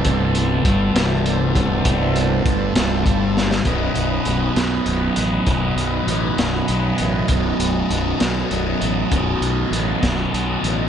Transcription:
<<
  \new Staff \with { instrumentName = "Transistor combo organ" } { \time 6/8 \tempo 4. = 66 << { <g a e' c''>2.~ | <g a e' c''>2. | <fis b dis' dis''>2.~ | <fis b dis' dis''>2.~ |
<fis b dis' dis''>2.~ | <fis b dis' dis''>2. | } \\ { a'2.~ | a'2. | b'2.~ | b'2. |
a'2.~ | a'2. | } >> }
  \new Staff \with { instrumentName = "Harmonium" } { \clef bass \time 6/8 b,2.~ | b,2. | r2. | r2. |
r2. | r2. | }
  \new Staff \with { instrumentName = "Distorted electric guitar" } { \clef bass \time 6/8 c,4 g,8 c,4 c,8 | c,4 g,8 c,8 g,4 | <b,, fis, b,>4 <b,, fis, b,>8 <b,, fis, b,>8 <b,, fis, b,>4 | <b,, fis, b,>4 <b,, fis, b,>8 <b,, fis, b,>8 <b,, fis, b,>4 |
<b,, fis, b,>4 <b,, fis, b,>8 <b,, fis, b,>8 <b,, fis, b,>4 | <b,, fis, b,>4 <b,, fis, b,>8 <b,, fis, b,>8 <b,, fis, b,>4 | }
  \new Staff \with { instrumentName = "Fingered electric bass" } { \clef bass \time 6/8 c,,4 g,,8 c,,4 c,,8 | c,,4 g,,8 c,,8 g,,4 | b,,,8 b,,,8 b,,,8 b,,8 b,,,8 a,,8 | b,,,8 b,,8 a,,8 b,,,8 b,,8 a,,8 |
b,,,8 b,,,8 b,,,8 b,,8 b,,,8 a,,8 | b,,,8 b,,8 a,,8 b,,,8 b,,8 a,,8 | }
  \new DrumStaff \with { instrumentName = "Drums" } \drummode { \time 6/8 <hh bd>8 hh8 <hh bd>8 <hh sn>8 hh8 <hh bd>8 | <hh bd>8 hh8 <hh bd>8 <hh sn>8 <hh bd>8 sn16 sn16 | <hh bd>8 hh8 hh8 <hh sn>8 hh8 hh8 | <hh bd>8 hh8 hh8 <hh sn>8 hh8 hh8 |
<hh bd>8 hh8 hh8 <hh sn>8 hh8 hh8 | <hh bd>8 hh8 hh8 <hh bd sn>8 hh8 hh8 | }
>>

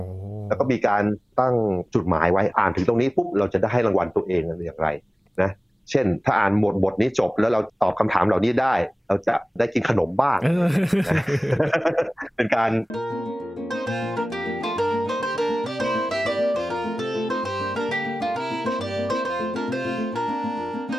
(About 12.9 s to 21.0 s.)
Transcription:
<<
  \new Staff \with { instrumentName = "Mandolin" } { \time 6/8 \key bes \minor \tempo 4. = 134 bes'2 r8 c''8 | \key bes \major c''4 bes'8 g'4 f'8 | bes'4 c''8 c''8 bes'4 | d''8 c''4 e''8 d''4 |
c''8 bes'4 a'4 c''8 | c''4 bes'8 g'4 f'8 | bes'4 c''8 d''4 c''8 | c''4 bes'8 c''4. |
bes'2~ bes'8 c''8 | }
  \new Staff \with { instrumentName = "Fiddle" } { \time 6/8 \key bes \minor r2 r8 ees'8 | \key bes \major f'4 d'8 bes4 a8 | d'4 ees'8 g'8 d'4 | g'8 e'4 g'8 g'4 |
f'8 f'4 c'4 ees'8 | g'4 d'8 bes4 a8 | e'4 e'8 g'4 e'8 | f'4 d'8 f'4. |
d'2~ d'8 ees'8 | }
  \new Staff \with { instrumentName = "Nylon-string guitar" } { \time 6/8 \key bes \minor bes,8 <bes c' des'>8 <bes c' des'>8 f,8 <bes c' des'>8 <bes c' des'>8 | \key bes \major bes,8 <f bes d'>8 <f bes d'>8 f,8 <f bes d'>8 <f bes d'>8 | g,8 <g bes d'>8 <g bes d'>8 d8 <g bes d'>8 <g bes d'>8 | c8 <bes c' e'>8 <bes c' e'>8 g,8 <bes c' e'>8 <bes c' e'>8 |
f,8 <f c' f'>8 <a c' f'>8 c8 <a c' f'>8 <a c' f'>8 | g,8 <g bes d'>8 <g bes d'>8 d8 <g bes d'>8 <g bes d'>8 | c8 <bes c' e'>8 <bes c' e'>8 g,8 <bes c' e'>8 <bes c' e'>8 | f,8 <a c' f'>8 <a c' f'>8 c8 <a c' f'>8 <a c' f'>8 |
bes,8 <bes c' d'>8 <bes c' d'>8 f,8 <bes c' d'>8 <bes c' d'>8 | }
>>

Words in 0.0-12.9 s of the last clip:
แล้วก็มีการตั้งจุดหมายไว้อ่านถึงตรงนี้ปุ๊บเราจะได้ให้รางวัลตัวเองอย่างไรนะเช่น ถ้าอ่านหมดบทนี้จบแล้วเราตอบคำถามเหล่านี้ได้เราจะได้กินขนมบ้างเป็นการ